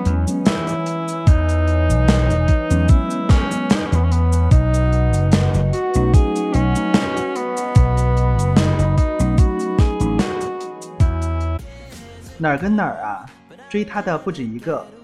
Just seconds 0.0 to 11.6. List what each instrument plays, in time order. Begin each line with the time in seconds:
Already playing: ambient pad E3 B4 C#5 G#5, tine electric piano F#3 G#3 B3 C#4, tenor saxophone B3
0.05 slap bass E2, closed hi-hat
0.27 tine electric piano F#3 G#3 B3 C#4, closed hi-hat, cabasa
0.45 tenor saxophone E4, snare, closed hi-hat, cabasa
0.67 closed hi-hat, cabasa
0.86 closed hi-hat
1.08 closed hi-hat, cabasa
1.27 slap bass E2, tenor saxophone D#4, kick, closed hi-hat, cabasa
1.49 closed hi-hat, cabasa
1.67 closed hi-hat
1.90 slap bass B1, closed hi-hat, cabasa
2.08 snare, closed hi-hat, cabasa
2.30 slap bass E1, closed hi-hat, cabasa
2.48 kick, closed hi-hat
2.70 slap bass E2, tine electric piano F#3 G#3 B3 C#4, closed hi-hat, cabasa
2.88 tenor saxophone E4, kick, closed hi-hat, cabasa
3.10 closed hi-hat, cabasa
3.29 tenor saxophone C#4, kick, snare, closed hi-hat
3.50 tine electric piano F#3 G#3 B3 C#4, closed hi-hat, cabasa
3.70 snare, closed hi-hat, cabasa
3.76 tenor saxophone D#4
3.86 tenor saxophone C#4
3.92 slap bass E2, tenor saxophone B3, closed hi-hat, cabasa
4.04 tenor saxophone C#4
4.12 tenor saxophone B3, closed hi-hat
4.33 closed hi-hat, cabasa
4.51 slap bass B1, tenor saxophone D#4, ambient pad F#4 D#5 F#5, kick, closed hi-hat, cabasa
4.74 closed hi-hat, cabasa
4.93 closed hi-hat
5.14 slap bass F#1, closed hi-hat, cabasa
5.32 snare, closed hi-hat, cabasa
5.54 slap bass F#1, closed hi-hat, cabasa
5.73 tenor saxophone F#4, closed hi-hat
5.94 slap bass B1, tine electric piano F#3 A3 C#4 D#4, closed hi-hat, cabasa
6.14 tenor saxophone G#4, kick, closed hi-hat, cabasa
6.36 closed hi-hat, cabasa
6.54 slap bass B1, tenor saxophone C#4, closed hi-hat
6.75 tine electric piano F#3 A3 C#4 D#4, closed hi-hat, cabasa
6.94 snare, closed hi-hat, cabasa
7.17 closed hi-hat, cabasa
7.35 tenor saxophone B3, closed hi-hat
7.57 closed hi-hat, cabasa
7.75 slap bass B1, ambient pad B5, kick, closed hi-hat, cabasa
7.97 closed hi-hat, cabasa
8.17 closed hi-hat
8.38 slap bass F#1, closed hi-hat, cabasa
8.57 tenor saxophone D#4, snare, closed hi-hat, cabasa
8.79 slap bass F#1, closed hi-hat, cabasa
8.97 tenor saxophone D#4, kick, closed hi-hat
9.19 slap bass B1, tine electric piano F#3 A3 C#4 D#4, closed hi-hat, cabasa
9.38 tenor saxophone F#4, kick, closed hi-hat, cabasa
9.59 closed hi-hat, cabasa
9.78 tenor saxophone G#4, kick, snare, closed hi-hat
9.99 slap bass A1, tine electric piano F#3 A3 C#4 D#4, closed hi-hat, cabasa
10.19 tenor saxophone F#4, snare, closed hi-hat, cabasa
10.41 closed hi-hat, cabasa
10.60 ambient pad E3 C#5 G#5, closed hi-hat
10.82 closed hi-hat, cabasa
11.00 slap bass E2, tenor saxophone E4, kick, closed hi-hat, cabasa
11.22 closed hi-hat, cabasa
11.41 closed hi-hat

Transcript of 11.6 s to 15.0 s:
哪儿跟哪儿啊？追她的不止一个，